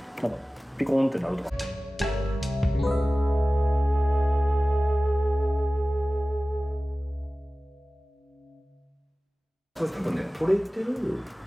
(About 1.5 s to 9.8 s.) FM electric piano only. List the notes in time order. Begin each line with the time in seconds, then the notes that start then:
Already playing: F#3 C#4 G#4 A#4 E5
2.00 G3 G4 A4 C#5
2.04 E5
2.08 A#4
2.75 C#3
2.79 C#4 B4
2.87 D#5
2.91 E5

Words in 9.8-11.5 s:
そうするとね取れてる